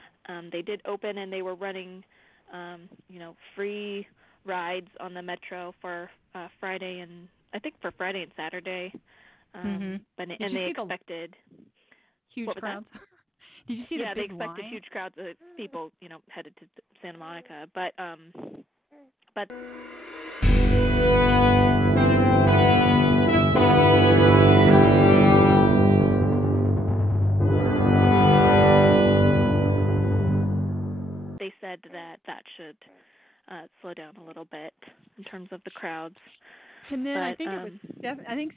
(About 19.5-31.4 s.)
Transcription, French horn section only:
19.50 19.85 B3 medium
20.42 21.91 B3 loud
21.95 22.44 C4 loud
22.47 23.23 B3 loud
23.27 23.39 E4 loud
23.55 24.65 B3 loud
24.68 26.62 G3 loud
27.40 30.42 B3 loud

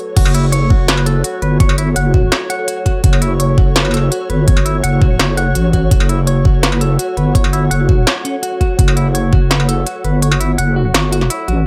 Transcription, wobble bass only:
0.17 1.23 F#1 medium
1.42 1.95 G1 loud
1.96 2.31 F#1 loud
3.04 4.10 F#1 loud
4.30 4.82 G1 loud
4.84 5.18 F#1 medium
5.20 5.54 F#1 loud
5.55 5.90 A1 loud
5.91 6.98 F#1 medium
7.17 7.70 G1 loud
7.71 8.06 F#1 medium
8.79 9.85 F#1 loud
10.04 10.57 G1 loud
10.58 10.93 F#1 medium
10.94 11.29 G1 loud
11.48 11.65 A1 loud

